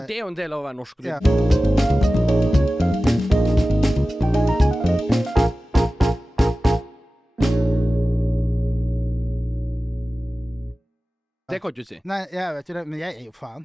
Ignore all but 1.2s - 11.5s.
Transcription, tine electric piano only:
1.24 2.22 A#3 medium
1.24 2.22 D#4 medium
1.24 2.22 G#4 medium
1.24 2.23 C#5 medium
1.52 1.76 C5 medium
1.78 2.02 F5 medium
2.04 2.51 D#5 medium
2.27 3.25 A#3 medium
2.27 3.25 D#4 medium
2.27 3.25 G#4 medium
2.27 2.53 C#5 medium
2.54 2.79 C#5 medium
2.82 2.96 F5 medium
3.30 4.27 A#3 medium
3.30 4.27 D#4 medium
3.30 4.28 G#4 medium
3.30 4.28 D#5 medium
4.23 4.34 G5 medium
4.33 5.30 A#3 medium
4.33 5.30 D#4 medium
4.33 5.01 G#4 medium
4.33 4.87 D#5 medium
4.33 4.47 G#5 medium
4.49 4.60 A#5 medium
4.61 4.68 G#5 medium
4.71 4.77 F#5 medium
4.80 4.86 F5 medium
4.89 4.99 D#5 medium
5.02 5.12 G#4 soft
5.12 5.24 C5 medium
5.26 5.35 F5 medium
5.36 5.44 F4 medium
5.36 5.44 G#4 medium
5.36 5.44 A#4 medium
5.36 5.44 F5 medium
5.36 5.44 G#5 medium
5.36 5.44 A#5 medium
5.74 5.82 F4 medium
5.74 5.82 G#4 medium
5.74 5.83 A#4 medium
5.74 5.82 F5 medium
5.74 5.83 G#5 medium
5.74 5.83 A#5 medium
6.00 6.08 F4 medium
6.00 6.08 G#4 medium
6.00 6.08 A#4 medium
6.00 6.08 F5 medium
6.00 6.09 G#5 medium
6.00 6.09 A#5 medium
6.38 6.47 F4 medium
6.38 6.47 G#4 medium
6.38 6.47 A#4 medium
6.38 6.47 F5 medium
6.38 6.47 G#5 medium
6.38 6.47 A#5 medium
6.64 6.73 F4 medium
6.64 6.73 G#4 medium
6.64 6.73 A#4 medium
6.64 6.72 F5 medium
6.64 6.73 G#5 medium
6.64 6.73 A#5 medium
7.38 10.67 A#3 medium
7.38 10.69 D#4 medium
7.42 10.71 G#4 medium
7.42 10.73 C#5 medium

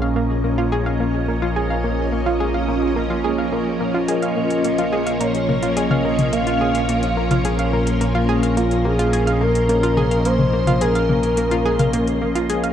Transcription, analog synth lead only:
4.08 5.22 D#5 loud
5.20 5.78 C#5 medium
5.76 6.34 D#5 loud
6.32 7.17 F5 loud
8.57 8.87 F4 medium
8.85 9.43 G#4 loud
9.41 10.27 A#4 loud
10.26 10.83 C5 loud
10.82 12.50 A#4 loud

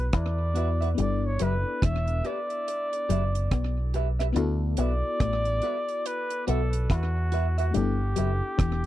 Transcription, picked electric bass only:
0.00 0.10 B1 medium
0.14 0.94 E2 loud
0.99 1.37 G1 medium
1.40 1.64 F#1 medium
1.83 2.21 E1 medium
3.09 3.48 F#1 medium
3.52 4.32 B1 medium
4.36 4.75 D2 loud
4.78 5.02 B1 medium
5.21 5.60 A1 loud
6.48 6.87 B1 medium
6.90 7.71 E2 medium
7.76 8.14 G1 loud
8.18 8.41 F#1 medium
8.59 8.87 E1 medium

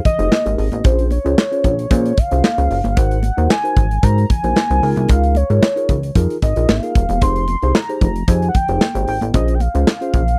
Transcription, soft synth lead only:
0.06 0.55 D#5 loud
0.59 0.87 D#5 medium
0.85 1.11 C5 loud
1.12 2.20 C#5 loud
2.18 2.99 F5 loud
2.97 3.50 F#5 loud
3.51 4.05 G#5 loud
4.04 4.32 A#5 loud
4.30 5.12 G#5 loud
5.10 5.38 F5 loud
5.37 6.16 C#5 loud
6.43 6.71 D#5 loud
6.70 7.22 F5 medium
7.23 7.77 C6 loud
7.76 8.31 A#5 loud
8.29 8.48 G#5 loud
8.49 8.57 F#5 medium
8.56 9.08 G5 loud
9.08 9.20 G5 medium
9.35 9.56 D#5 loud
9.54 9.62 G5 medium
9.61 10.38 F5 loud

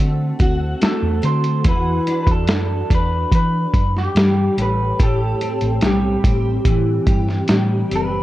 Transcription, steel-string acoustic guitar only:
0.00 1.64 D3 medium
0.00 0.80 A3 medium
0.00 1.21 C4 medium
0.00 0.38 F#4 medium
0.39 1.65 F#4 medium
0.81 1.73 A3 medium
1.22 1.73 C4 medium
1.65 5.15 E3 medium
1.65 3.74 F#4 medium
2.07 2.89 D4 medium
2.90 4.65 D4 soft
4.16 5.02 G3 medium
4.58 4.98 A2 medium
4.99 8.22 A2 medium
4.99 7.08 G4 medium
5.41 6.24 C4 soft
5.84 7.50 G3 medium
6.25 7.91 C4 medium
6.67 8.22 E3 medium
7.08 8.22 G4 medium
7.50 8.22 G3 medium
7.92 8.22 C4 medium

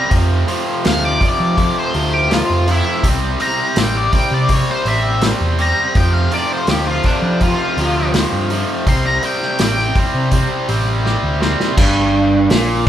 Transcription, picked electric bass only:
0.12 0.42 F2 medium
0.86 1.16 D2 medium
1.40 1.71 F3 medium
1.95 2.41 D2 medium
2.50 2.80 F2 medium
3.04 3.35 C2 medium
3.77 4.08 A1 medium
4.31 4.62 C3 medium
4.85 5.32 A1 medium
5.41 5.71 E2 medium
5.95 6.26 F2 medium
6.68 6.99 D2 medium
7.22 7.53 F3 medium
7.77 8.24 D2 loud
8.32 8.63 G2 medium
8.86 9.17 C2 medium
9.60 9.91 A1 medium
10.14 10.45 C3 medium
10.69 11.15 A1 medium
11.23 11.54 D2 medium
11.77 12.46 G1 loud
12.51 12.85 A#1 medium

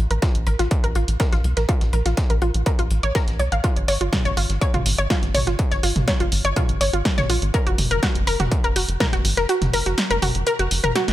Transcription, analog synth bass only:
0.11 0.19 A#1 medium
0.35 0.44 A#1 medium
0.47 0.56 A#1 medium
0.59 0.68 A#1 medium
0.84 0.93 A#1 medium
0.96 1.05 A#1 loud
1.08 1.17 A#1 medium
1.32 1.41 A#1 medium
1.44 1.54 C2 medium
1.57 1.66 A#1 medium
1.81 1.90 A#1 medium
1.93 2.03 A#1 loud
2.06 2.15 A#1 medium
2.30 2.39 A#1 medium
2.42 2.51 A#1 loud
2.55 2.63 A#1 medium
2.79 2.88 A#1 medium
2.91 3.00 A#1 loud
3.03 3.12 A#1 medium
3.28 3.37 A#1 medium
3.40 3.49 C2 medium
3.52 3.61 A#1 medium
3.76 3.85 G#1 medium
3.88 3.98 G#1 loud
4.01 4.10 G#1 medium
4.25 4.34 G#1 medium
4.37 4.46 G#1 loud
4.50 4.58 G#1 medium
4.74 4.83 G#1 medium
4.86 4.95 G#1 loud
4.98 5.07 G#1 medium
5.23 5.32 G#1 medium
5.35 5.44 A#1 loud
5.47 5.56 G#1 medium
5.72 5.80 G#1 medium
5.83 5.93 G#1 loud
5.96 6.05 G#1 medium
6.20 6.29 G#1 medium
6.32 6.42 G#1 medium
6.45 6.53 G#1 medium
6.69 6.78 G#1 medium
6.81 6.90 G#1 loud
6.93 7.02 G#1 medium
7.18 7.27 G#1 medium
7.30 7.39 A#1 medium
7.42 7.51 G#1 medium
7.67 7.75 F#1 medium
7.78 7.88 F#1 loud
7.91 8.00 F#1 medium
8.15 8.24 F#1 medium
8.27 8.37 F#1 medium
8.40 8.49 F#1 medium
8.64 8.73 F#1 medium
8.76 8.85 F#1 medium
8.89 8.97 F#1 medium
9.13 9.22 F#1 medium
9.25 9.34 G#1 medium
9.37 9.46 F#1 medium
9.62 9.71 F#1 medium
9.74 9.83 F#1 loud
9.86 9.95 F#1 medium
10.11 10.19 F#1 medium
10.22 10.32 F#1 loud
10.35 10.44 F#1 medium
10.59 10.68 F#1 medium
10.71 10.81 F#1 loud
10.84 10.93 F#1 medium
11.08 11.12 F#1 medium

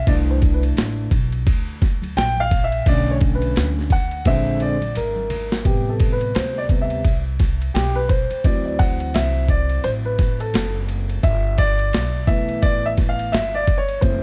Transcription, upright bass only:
0.07 0.74 C2 loud
0.77 1.10 A1 loud
1.11 1.45 B1 medium
1.47 2.13 D2 medium
2.17 2.83 A#1 medium
2.86 3.53 B1 loud
3.57 4.23 D2 medium
4.26 4.92 A#1 medium
4.96 5.62 G#1 medium
5.65 6.32 A1 loud
6.36 7.02 D2 medium
7.05 7.71 C2 medium
7.75 8.28 B1 medium
8.31 muted upright bass stroke medium
8.45 9.11 D2 loud
9.15 9.81 C2 medium
9.84 10.50 A1 medium
10.54 11.20 F#1 medium
11.24 11.90 G1 loud
11.94 12.60 B1 medium
12.63 13.29 A1 medium
13.33 13.99 G1 medium
14.03 14.23 F#1 loud

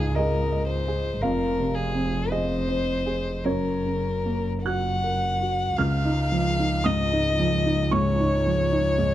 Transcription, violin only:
0.00 0.17 G#4 medium
0.15 0.67 A#4 medium
0.68 1.22 C5 medium
1.21 1.76 A#4 medium
1.75 2.32 G#4 medium
2.30 3.46 C5 medium
3.44 4.52 A#4 medium
4.64 5.78 F#5 medium
5.76 6.87 F5 medium
6.86 7.94 D#5 medium
7.93 9.14 C#5 medium

